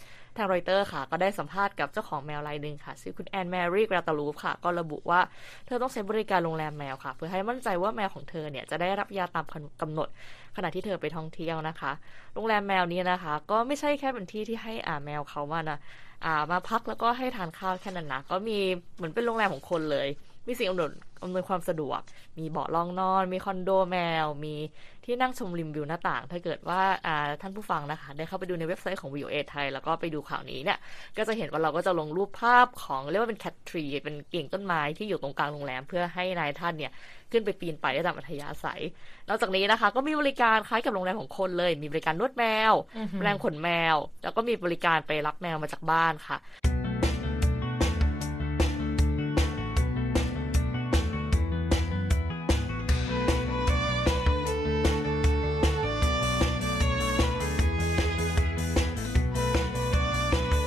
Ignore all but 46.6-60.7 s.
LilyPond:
<<
  \new Staff \with { instrumentName = "Violin" } { \time 4/4 \key b \dorian \tempo 4 = 154 r1 | r1 | r1 | r1 |
r8 b'4 b'8 d''4 b'4 | a'4. a'2 d''8~ | d''4. d''8 cis''4 b'8 gis'8~ | gis'2.~ gis'8 r8 |
r8 b'4 b'8 d''4 b'4 | }
  \new Staff \with { instrumentName = "Clean electric guitar" } { \time 4/4 \key b \dorian b,8 a8 d'8 a8 d'8 fis'8 a8 d8 | d8 a8 d'8 a8 d'8 fis'8 a8 fis'8 | b,8 a8 d'8 a8 d'8 fis'8 a8 fis'8 | e8 b8 e'8 b8 e'8 gis'8 b8 fis'16 gis'16 |
b,8 a8 fis'8 d'8 fis'8 d'8 e'16 fis'16 d8 | d8 a8 fis'8 d'8 fis'8 d'8 fis'8 d'8 | b,8 fis8 d'8 a8 d'8 a8 d'8 a8 | e8 gis8 e'8 b8 e'8 b8 e'8 a16 b16 |
b,8 a8 fis'8 d'8 fis'8 d'8 e'16 fis'16 d8 | }
  \new Staff \with { instrumentName = "Picked electric bass" } { \clef bass \time 4/4 \key b \dorian b,,8 b,,8 b,,8 cis,8 b,,8 b,8 e,8 d,8~ | d,8 d,8 d,8 d,8 d,8 d8 d,8 a,,8 | b,,8 b,,8 b,,8 cis,8 b,,8 b,8 e,8 d,8 | e,8 e,8 e,8 fis,8 e,8 e8 gis,8 a,,8 |
b,,8 b,,8 b,,8 b,,8 b,,8 b,,8 b,,8 d,8~ | d,8 d,8 d,8 d,8 d,8 d,8 d,8 a,,8 | b,,8 b,,8 b,,8 b,,8 b,,8 b,,8 b,,8 d,8 | e,8 e,8 e,8 e,8 e,8 e,8 e,8 a,,8 |
b,,8 b,,8 b,,8 b,,8 b,,8 b,,8 b,,8 d,8 | }
  \new DrumStaff \with { instrumentName = "Drums" } \drummode { \time 4/4 <hh bd>4 <hh bd sn>4 <hh bd>4 <hh bd sn>8 bd8 | hh4 <hh bd sn>4 <hh bd>4 <hh bd sn>4 | <hh bd>4 <hh bd sn>4 <hh bd>4 <hh bd sn>4 | <hh bd>4 <hh bd sn>4 <hh bd>4 <hh bd sn>4 |
<cymc bd>4 <hh bd sn>4 <hh bd>4 <hh bd sn>8 bd8 | hh4 <hh bd sn>4 <hh bd>4 <hh bd sn>4 | <hh bd>8 hho8 <hh bd sn>8 hho8 <hh bd>8 hho8 <hh bd sn>8 hho8 | <hh bd>8 hho8 <hh bd sn>8 hho8 <hh bd>8 hho8 <hh bd sn>8 hho8 |
<hh bd>8 hho8 <hh bd sn>8 hho8 <hh bd>8 hho8 <hh bd sn>8 <hho bd>8 | }
>>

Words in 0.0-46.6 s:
ทางรอยเตอร์ค่ะ ก็ได้สัมภาษณ์กับเจ้าของแมวรายหนึ่งค่ะชื่อคุณแอนแมรี่กราตาลูฟค่ะ ก็ระบุว่าเธอต้องใช้บริการโรงแรมแมวค่ะ เพื่อให้มั่นใจว่าแมวของเธอเนี่ยจะได้รับยาตามกำหนดขณะที่เธอไปท่องเที่ยวนะคะโรงแรมแมวนี้นะคะ ก็ไม่ใช่แค่เป็นที่ที่ให้อ่าแมวเขามานะอ่ามาพักแล้วก็ให้ทานข้าวแค่นั้นนะก็มีเหมือนเป็นโรงแรมของคนเลยมีสิ่งอำนวยอำนวยความสะดวกมีเบาะรองนอน มีคอนโดแมว มีที่นั่งชมริมวิวหน้าต่าง ถ้าเกิดว่า ท่านผู้ฟังนะคะ ได้เข้าไปดูในเว็บไซต์ของ VOA ไทย แล้วก็ไปดูข่าวนี้เนี่ย ก็จะเห็นว่าเราก็จะลงรูปภาพของเรียกว่าเป็นแคททรี เป็นกิ่งต้นไม้ที่อยู่ตรงกลางโรงแรม เพื่อให้นายท่านเนี่ยขึ้นไปปีนไปได้ตามอัธยาศัยนอกจากนี้นะคะ ก็มีบริการคล้ายกับโรงแรมของคนเลย มีบริการนวดแมวแปรงขนแมว แล้วก็มีบริการไปรับแมวมาจากบ้านค่ะ